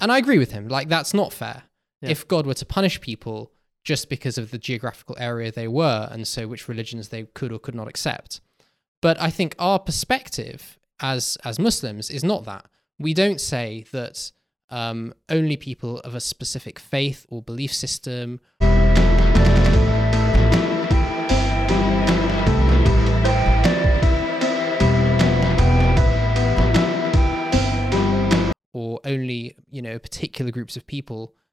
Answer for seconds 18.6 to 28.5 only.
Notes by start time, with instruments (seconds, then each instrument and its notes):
Already playing: upright bass E1, string section E3 E4, felt piano G3 C4 E4 C5, flute E5
18.96 felt piano A3, snare, ride
19.19 snare
19.34 upright bass E1, felt piano A3, flute D5, snare, ride
19.45 snare, ride
19.56 snare, ride
19.65 snare, ride
19.73 upright bass A1, felt piano A4, flute E5, kick, ride
20.12 felt piano A3, ride
20.34 upright bass A1, snare
20.52 felt piano E4, snare, ride
20.91 felt piano E4, flute G5, kick, ride
21.29 upright bass G1, felt piano C4, open hi-hat
21.69 felt piano G3, snare, ride
22.07 felt piano E4, snare, ride
22.30 snare
22.46 upright bass C2, felt piano A3, kick, ride
22.69 snare
22.85 upright bass A1, felt piano G3, kick, ride
23.06 ride
23.24 felt piano C5, flute G5, ride
23.46 upright bass A1
23.63 felt piano C4, flute D5, snare, ride
23.84 kick
24.02 felt piano E4, flute E5, kick, ride
24.41 felt piano C4, flute E5, ride
24.80 upright bass E1, felt piano G3, ride
25.19 felt piano B3, snare, ride
25.42 snare
25.57 upright bass E1, felt piano B3, flute G5, ride
25.80 snare
25.96 upright bass A1, felt piano B4, flute E5, kick, ride
26.36 felt piano B3, ride
26.57 upright bass A1, snare
26.74 felt piano E4, snare, ride
27.13 felt piano E4, flute G5, kick, ride
27.52 upright bass G1, felt piano C4, open hi-hat
27.92 felt piano G3, snare, ride
28.31 felt piano E4, snare, ride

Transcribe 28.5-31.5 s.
or only you know particular groups of people